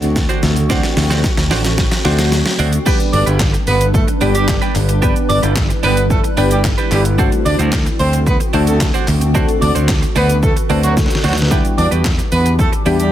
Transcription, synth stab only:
0.00 0.47 A3 medium
0.00 0.47 C4 medium
0.00 0.47 D4 medium
0.00 0.47 F#4 medium
0.70 1.48 A3 medium
0.70 1.48 C4 medium
0.70 1.48 D4 medium
0.70 1.48 F#4 medium
2.05 2.63 A3 medium
2.05 2.63 C4 medium
2.05 2.64 D4 medium
2.05 2.64 F#4 loud
2.86 3.64 G3 medium
2.86 3.64 B3 medium
2.86 3.64 D4 medium
2.86 3.64 G4 medium
2.86 3.64 B4 loud
4.21 4.80 G3 medium
4.21 4.80 B3 medium
4.21 4.80 D4 medium
4.21 4.80 G4 medium
4.21 4.80 D5 medium
5.02 5.80 G3 medium
5.02 5.80 B3 medium
5.02 5.80 D4 medium
5.02 5.80 G4 medium
5.02 5.80 B4 loud
6.37 6.96 G3 medium
6.37 6.96 B3 medium
6.37 6.96 D4 medium
6.37 6.96 G4 medium
6.37 6.96 B4 medium
7.18 7.96 A3 medium
7.18 7.96 C4 medium
7.18 7.96 D4 medium
7.18 7.96 F#4 medium
7.18 7.97 A4 loud
8.53 9.12 A3 medium
8.53 9.12 C4 medium
8.53 9.12 D4 medium
8.53 9.12 F#4 medium
8.53 9.12 A4 medium
9.35 10.13 A3 medium
9.35 10.13 C4 medium
9.35 10.13 D4 medium
9.35 10.13 F#4 medium
9.35 10.13 A4 loud
10.70 11.28 A3 medium
10.70 11.28 C4 medium
10.70 11.28 D4 medium
10.70 11.28 F#4 medium
10.70 11.28 A4 medium
11.51 12.29 G3 medium
11.51 12.29 B3 medium
11.51 12.29 D4 medium
11.51 12.29 E4 medium
11.51 12.29 G4 loud
12.86 13.11 G3 medium
12.86 13.11 B3 medium
12.86 13.11 D4 medium
12.86 13.11 E4 medium
12.86 13.11 G4 medium

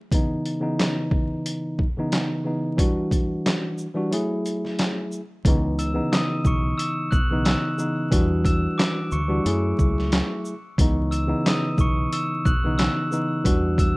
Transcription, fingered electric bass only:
5.45 5.99 C#2 loud
6.45 6.72 B1 medium
7.12 7.54 B1 medium
8.12 8.66 E2 loud
9.12 9.39 D2 medium
9.45 9.72 F#2 loud
9.79 10.21 C#2 medium
10.78 11.33 C#2 loud
11.78 12.05 B1 medium
12.46 12.87 B1 loud
13.45 13.96 E2 loud

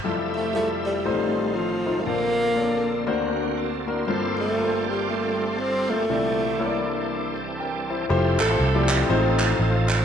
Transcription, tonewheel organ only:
0.05 1.03 F3 medium
0.05 1.03 A3 medium
0.05 1.03 G4 medium
0.05 1.03 E5 medium
1.04 2.04 A2 medium
1.04 2.04 D#3 medium
1.04 2.03 A3 medium
1.04 2.04 C4 soft
1.04 1.12 D#4 soft
1.11 2.07 F4 medium
2.06 3.05 D3 soft
2.06 3.05 A#3 soft
2.06 3.05 C4 soft
2.06 3.05 A4 medium
3.07 4.05 D3 medium
3.07 4.06 A#3 medium
3.07 3.56 C4 medium
3.07 3.14 E4 medium
3.13 3.59 F#4 medium
3.57 3.86 C4 soft
3.57 3.86 A4 medium
3.87 4.36 E4 soft
3.87 4.35 C5 soft
4.08 6.06 G3 medium
4.08 6.05 C4 medium
4.08 6.05 D4 medium
4.08 6.05 F4 soft
4.08 6.05 A4 medium
6.09 8.06 E3 medium
6.09 8.06 G3 soft
6.09 8.06 C4 soft
6.09 8.06 D4 soft
6.09 8.06 A4 medium
8.10 9.08 F3 medium
8.10 9.08 A3 medium
8.10 9.08 C4 medium
8.10 9.08 E4 medium
8.10 9.08 G4 medium
9.10 10.04 F3 medium
9.10 10.04 A3 medium
9.10 10.04 C4 medium
9.10 10.04 D#4 medium
9.10 10.04 A4 medium

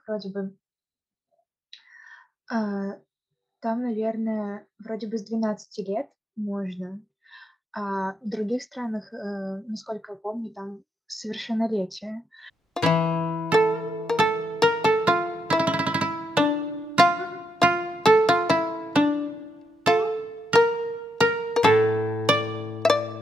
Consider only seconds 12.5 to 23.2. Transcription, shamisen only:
12.76 12.84 F4 soft
12.86 13.49 E4 soft
13.54 14.09 A4 medium
14.09 14.17 A#4 soft
14.20 14.60 A4 medium
14.62 14.83 A#4 medium
14.84 15.05 A4 medium
15.08 15.48 F4 medium
15.53 16.12 E4 medium
16.37 16.96 D4 medium
16.99 17.59 F4 medium
17.62 18.03 F4 medium
18.06 18.27 A4 medium
18.29 18.49 F4 medium
18.50 18.92 E4 medium
18.96 19.60 D4 medium
19.87 20.51 A4 medium
20.55 21.17 A#4 medium
21.20 21.55 A#4 medium
21.56 21.64 A#4 medium
21.64 22.24 A4 medium
22.29 22.81 D5 medium
22.85 22.89 E5 medium
22.90 23.21 D5 medium

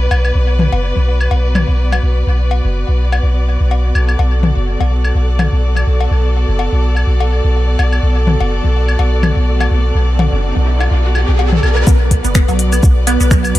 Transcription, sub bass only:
0.11 0.32 B1 medium
0.35 0.69 B1 loud
0.72 0.92 F#1 loud
0.96 1.28 B1 medium
1.31 1.65 B1 medium
1.68 2.00 B1 medium
2.03 2.24 B1 medium
2.27 2.61 B1 medium
2.65 2.84 F#1 loud
2.88 3.20 B1 medium
3.23 3.57 B1 medium
3.60 3.92 B1 medium
3.95 4.16 B1 medium
4.19 4.53 B1 loud
4.56 4.76 F#1 loud
4.81 5.12 B1 medium
5.15 5.49 B1 medium
5.53 5.85 B1 medium
5.87 6.08 B1 medium
6.11 6.45 B1 loud
6.49 6.68 F#1 loud
6.72 7.04 B1 medium
7.07 7.41 B1 medium
7.44 7.76 B1 medium
7.79 8.00 B1 medium
8.03 8.37 B1 loud
8.40 8.60 F#1 loud
8.64 8.96 B1 medium
8.99 9.33 B1 medium
9.36 9.68 B1 medium
9.71 9.92 B1 medium
9.95 10.29 B1 loud
10.32 10.52 F#1 loud
10.56 10.88 B1 medium
10.91 11.25 B1 medium
11.28 11.60 B1 medium
11.63 11.84 B1 medium
11.87 12.21 B1 loud
12.24 12.44 F#1 loud
12.48 12.80 B1 medium
12.83 13.17 B1 medium
13.20 13.52 B1 medium
13.55 13.58 B1 medium

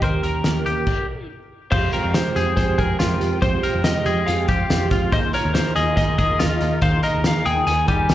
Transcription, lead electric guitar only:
0.04 1.27 A#4 medium
1.72 2.16 F5 medium
2.15 2.55 C5 medium
2.57 2.79 C5 medium
2.79 3.39 A#4 medium
3.42 3.84 C5 loud
3.84 4.28 D#5 loud
4.26 4.87 F5 medium
5.13 5.19 D#5 loud
5.34 5.53 C#5 medium
5.54 5.75 C5 medium
5.76 5.95 D#5 medium
5.97 6.78 D#5 loud
6.82 7.02 F5 loud
7.04 7.25 D#5 medium
7.26 7.47 F5 medium
7.45 7.66 G5 loud
7.67 7.87 G#5 loud
7.88 8.14 G#5 loud

